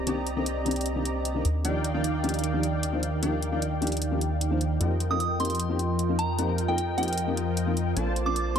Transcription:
Already playing: analog synth bass C2
0.06 felt piano D#3 A#3 C4 D4 G4, analog polysynth C4 G4 D5 D#5 A#5, closed hi-hat
0.27 closed hi-hat
0.36 felt piano D#3 A#3 C4 D4 A4, analog polysynth C4 G4 D5 D#5 A#5
0.46 closed hi-hat
0.65 felt piano D#3 A#3 C4 D4 G4, closed hi-hat
0.71 closed hi-hat
0.76 closed hi-hat
0.81 closed hi-hat
0.86 closed hi-hat
0.95 felt piano D#3 A#3 C4 D4 G4
1.05 closed hi-hat
1.25 closed hi-hat
1.34 felt piano D#3 A#3 C4 D4 A#4
1.45 analog synth bass D#2, closed hi-hat
1.64 analog polysynth D#3 D#4 D5 F5 G5, felt piano F3 A#3 D4 D#4 G4, closed hi-hat
1.84 closed hi-hat
1.94 analog polysynth D#3 D#4 D5 F5 G5, felt piano F3 A#3 D4 D#4 A#4
2.04 closed hi-hat
2.23 felt piano F3 A#3 D4 D#4 G4, closed hi-hat
2.29 closed hi-hat
2.34 closed hi-hat
2.39 closed hi-hat
2.44 closed hi-hat
2.53 felt piano F3 A#3 D4 D#4 G4
2.63 closed hi-hat
2.83 closed hi-hat
2.92 felt piano F3 A#3 D4 D#4 C5
3.03 closed hi-hat
3.22 analog polysynth D#3 D#4 D5 F5 G5, felt piano F3 A#3 D4 D#4 G4, closed hi-hat
3.42 closed hi-hat
3.51 analog polysynth D#3 D#4 D5 F5 G5, felt piano F3 A#3 D4 D#4 A#4
3.62 closed hi-hat
3.81 felt piano F3 A#3 D4 D#4 G4, closed hi-hat
3.87 closed hi-hat
3.92 closed hi-hat
3.97 closed hi-hat
4.02 closed hi-hat
4.11 felt piano F3 A#3 D4 D#4 G4
4.21 closed hi-hat
4.41 closed hi-hat
4.50 felt piano F3 A#3 D4 D#4 C5
4.61 closed hi-hat
4.80 analog synth bass F2, felt piano F3 A#3 C4 D#4 G4, analog polysynth F3 F4 A#4 D#5 G5, closed hi-hat
5.00 closed hi-hat
5.10 felt piano F3 A#3 C4 D#4 A4, analog polysynth F3 F4 A#4 D#5 G5, synth bell D#6
5.20 synth bell D#6, closed hi-hat
5.39 felt piano F3 A#3 C4 D#4 G4, synth bell C6, closed hi-hat
5.45 closed hi-hat
5.50 closed hi-hat
5.55 closed hi-hat
5.60 closed hi-hat
5.69 felt piano F3 A#3 C4 D#4 G4
5.79 closed hi-hat
5.99 closed hi-hat
6.08 felt piano F3 A#3 C4 D#4 A#4
6.19 synth bell A#5, closed hi-hat
6.38 felt piano F3 A#3 C4 D#4 G4, analog polysynth F3 F4 A#4 D#5 G5, closed hi-hat
6.58 closed hi-hat
6.67 felt piano F3 A#3 C4 D#4 A4, analog polysynth F3 F4 A#4 D#5 G5, synth bell G5
6.78 closed hi-hat
6.97 felt piano F3 A#3 C4 D#4 G4, synth bell G5, closed hi-hat
7.03 closed hi-hat
7.08 closed hi-hat
7.13 closed hi-hat
7.18 closed hi-hat
7.27 felt piano F3 A#3 C4 D#4 G4
7.37 closed hi-hat
7.57 closed hi-hat
7.66 felt piano F3 A#3 C4 D#4 A#4
7.77 closed hi-hat
7.96 analog synth bass A#1, felt piano F3 A#3 C4 D4 A4, analog polysynth A#3 F4 C5 D5 A5, closed hi-hat, riser
8.16 closed hi-hat
8.25 felt piano F3 A#3 C4 D4 A#4, analog polysynth A#3 F4 C5 D5 A5, synth bell D6
8.36 synth bell D6, closed hi-hat
8.55 felt piano F3 A#3 C4, synth bell C6, closed hi-hat

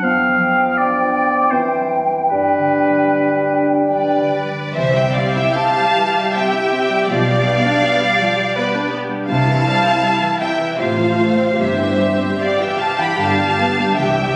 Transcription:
Already playing: harp D4 D5
0.03 harp F2, bassoon F3, clarinet B3, oboe F5, flute section G5
0.28 harp F3
0.53 harp B3
0.77 harp D4, oboe D5
1.02 harp B4
1.26 harp G4
1.51 harp E2, bassoon E3, clarinet C4, oboe C5
1.78 harp G3
2.04 harp C4 G4
2.29 harp G2, bassoon G3, clarinet D4, oboe B4
2.58 harp D3
2.86 harp G3
3.13 harp D4
3.41 harp G4
3.67 harp D4
3.90 harp G3, violin section B4 D5
4.20 harp D3
4.47 harp G3
4.73 double bass section C2, harp C3, cello section C3, viola section E3 G4, violin section C5 E5
4.94 viola section G3, violin section E5 G5
5.14 harp G3, viola section C4, violin section D5 F5
5.33 viola section E4, violin section E5 G5
5.51 harp G4, violin section F5
5.56 viola section C4, violin section A5
5.77 viola section G3
5.94 viola section E3, harp E5
6.15 viola section G3
6.32 viola section C4, harp G4, violin section E5 G5
6.53 viola section E4
6.71 viola section C4, harp E4
6.90 viola section G3
7.08 double bass section B1, cello section B2, harp B2, viola section F3, violin section D5 F5
7.29 viola section G3
7.47 harp G3, viola section B3
7.64 viola section D4
7.83 viola section B3, harp G4
8.02 viola section G3
8.19 viola section F3, harp D5
8.37 viola section G3
8.56 viola section B3, harp G4, violin section B4 D5
8.73 viola section D4
8.91 viola section B3, harp D4
9.10 viola section G3
9.28 double bass section C2, harp C3, viola section C3 E4, cello section C3, violin section F5 A5
9.47 viola section E3
9.64 viola section G3, harp C4
9.82 viola section C4
10.01 viola section G3, harp G4
10.20 viola section E3
10.40 viola section C3, harp E5, violin section E5 G5
10.60 viola section E3
10.78 double bass section A1, harp A2, cello section A2, viola section C3 F4, violin section C5 F5
10.98 viola section F3
11.17 viola section A3, harp F4 C5
11.36 viola section C4
11.56 double bass section G1, cello section G2, harp G2, viola section C3 G4, violin section C5 E5
11.78 viola section E3
11.98 viola section G3, harp C4
12.18 viola section C4
12.37 viola section G3, harp C5
12.41 violin section D5 F5
12.57 viola section E3, violin section G5
12.61 violin section E5
12.78 viola section C3, violin section F5 A5, harp G5
12.98 viola section E3, violin section G5 B5
13.18 double bass section G1, cello section G2, harp G2, viola section D3, violin section F5 A5
13.38 viola section G3
13.57 viola section B3, harp G4 B4
13.78 viola section G3
13.97 double bass section C2, cello section C2, harp C3, viola section E3, violin section E5 G5
14.18 viola section G3

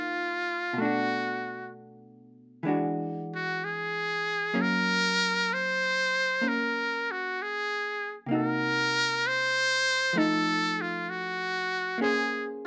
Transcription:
Already playing: hollow-body jazz guitar C#3 A#3 D#4 F4, muted trumpet F4
0.73 hollow-body jazz guitar B2
0.78 hollow-body jazz guitar A3 D4, muted trumpet F#4
0.85 hollow-body jazz guitar F#4
2.63 hollow-body jazz guitar E3 G#3 D4
2.68 hollow-body jazz guitar F#4
3.35 muted trumpet F#4
3.64 muted trumpet G#4
4.53 hollow-body jazz guitar F#3 A#3 C#4
4.61 muted trumpet A#4
5.53 muted trumpet C5
6.42 hollow-body jazz guitar A#3 C#4
6.48 muted trumpet A#4
7.11 muted trumpet F#4
7.42 muted trumpet G#4
8.26 hollow-body jazz guitar C3 A#3
8.31 hollow-body jazz guitar D#4 F#4, muted trumpet A#4
9.27 muted trumpet C5
10.13 hollow-body jazz guitar F3 A3
10.18 hollow-body jazz guitar D#4, muted trumpet A4
10.81 muted trumpet F4
11.09 muted trumpet F#4
11.98 hollow-body jazz guitar A#3 C#4 G#4
12.02 muted trumpet G#4, hollow-body jazz guitar C5

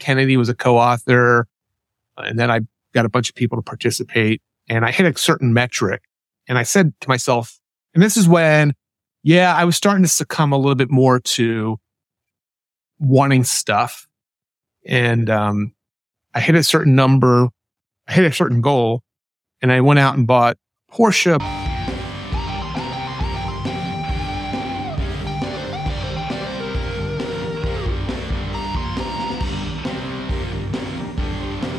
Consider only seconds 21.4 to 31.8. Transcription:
Already playing: distorted electric guitar G2 D3 G3
21.43 lead electric guitar G5, open hi-hat
21.66 distorted electric guitar A#2 F3 A#3, kick
21.88 distorted electric guitar G2 D3 G3, snare, open hi-hat
22.30 distorted electric guitar G2, transistor combo organ D4 G4 A#4, kick, crash
22.34 distorted electric guitar D3 G3, lead electric guitar A#5
22.47 lead electric guitar G5
22.52 transistor combo organ D4 G4 A#4, muted distorted electric guitar stroke
22.62 lead electric guitar C6
22.74 transistor combo organ C4 G4 C5, lead electric guitar A#5, snare, open hi-hat
22.78 distorted electric guitar C3 G3 C4
22.93 lead electric guitar G5
22.97 transistor combo organ C4 G4 A#4
23.07 lead electric guitar C6
23.20 distorted electric guitar A#2 F3 A#3, transistor combo organ D4 G4 A#4, lead electric guitar A#5, kick, open hi-hat
23.34 lead electric guitar G5
23.44 distorted electric guitar G2 D3, transistor combo organ D4 G4 A#4
23.48 lead electric guitar C6
23.65 distorted electric guitar F2 C3 F3, transistor combo organ D4 G4 A#4, lead electric guitar G5, snare, open hi-hat
23.86 transistor combo organ D4 G4 A4
23.92 muted distorted electric guitar stroke
24.08 transistor combo organ D4 G4 A#4, kick, open hi-hat
24.12 distorted electric guitar G2 D3 G3
24.27 transistor combo organ D4 G4 A4
24.52 distorted electric guitar F2 C3, transistor combo organ D4 G4 A#4, snare, open hi-hat
24.56 distorted electric guitar F3
24.74 transistor combo organ D4 G4 C5
24.78 distorted electric guitar G2 D3
24.96 distorted electric guitar C#3 G#3 C#4, transistor combo organ D4 G4 A#4, kick, open hi-hat
25.20 distorted electric guitar G2 D3, transistor combo organ D4 G4 A#4
25.27 lead electric guitar G5
25.40 distorted electric guitar D3 A3 D4, transistor combo organ D4 G4 A#4, lead electric guitar D5, snare, open hi-hat
25.57 lead electric guitar C5
25.63 distorted electric guitar G2 D3, transistor combo organ D4 G4 A#4
25.73 lead electric guitar G5
25.83 distorted electric guitar G2, transistor combo organ D4 G4 A#4, kick, crash
25.87 distorted electric guitar D3 G3, lead electric guitar D5
26.04 transistor combo organ D4 G4, lead electric guitar C5
26.08 transistor combo organ A#4, muted distorted electric guitar stroke
26.17 lead electric guitar G5
26.30 distorted electric guitar C3 G3 C4, transistor combo organ C4 G4 C5, lead electric guitar D5, snare, open hi-hat
26.46 lead electric guitar C5
26.53 transistor combo organ C4 G4 C5
26.60 lead electric guitar A#4
26.75 distorted electric guitar A#2 F3 A#3, transistor combo organ D4 G4 A#4, kick, open hi-hat
26.97 distorted electric guitar G2 D3, transistor combo organ D4 G4 A4
27.17 distorted electric guitar F2 C3 F3, transistor combo organ D4 G4 A4, snare, open hi-hat
27.40 transistor combo organ D4 G4 A#4, muted distorted electric guitar stroke
27.61 transistor combo organ D4 G4 C5, kick, open hi-hat
27.65 distorted electric guitar A#2 F3 A#3
27.85 distorted electric guitar G2 D3 G3, transistor combo organ D4 G4 A#4, kick
28.06 distorted electric guitar D3, transistor combo organ D4 G4 A#4, snare, open hi-hat
28.10 distorted electric guitar A3 D4
28.29 distorted electric guitar G2 D3 G3, transistor combo organ D4 G4 A#4, kick
28.49 transistor combo organ D4 G4 A#4, open hi-hat
28.55 lead electric guitar A#5
28.74 distorted electric guitar A#2 F3 A#3, transistor combo organ D4 G4 A#4, lead electric guitar C6, kick
28.96 distorted electric guitar G2 D3 G3, transistor combo organ D4 G4 C5, snare, open hi-hat
29.00 lead electric guitar A#5
29.16 transistor combo organ D4 G4 A#4, snare
29.30 snare
29.39 distorted electric guitar G2 D3 G3, transistor combo organ D4 G4 A#4, kick, crash
29.60 transistor combo organ D4 G4 A#4
29.65 muted distorted electric guitar stroke
29.84 distorted electric guitar C3 G3 C4, transistor combo organ C4 G4 C5, snare, open hi-hat
30.03 transistor combo organ C4 G4 C5
30.29 distorted electric guitar A#2 F3 A#3, transistor combo organ D4 G4 A#4, kick, open hi-hat
30.52 distorted electric guitar G2 D3, transistor combo organ D4 G4 A#4
30.73 distorted electric guitar F2 C3 F3, transistor combo organ D4 G4 A#4, snare, open hi-hat
30.96 transistor combo organ D4 G4 A#4, muted distorted electric guitar stroke
31.18 distorted electric guitar G2 D3 G3, transistor combo organ D4 G4 A4, kick, open hi-hat
31.40 transistor combo organ D4 G4 C5
31.61 distorted electric guitar F2 C3 F3, transistor combo organ D4 G4 A#4, snare, open hi-hat

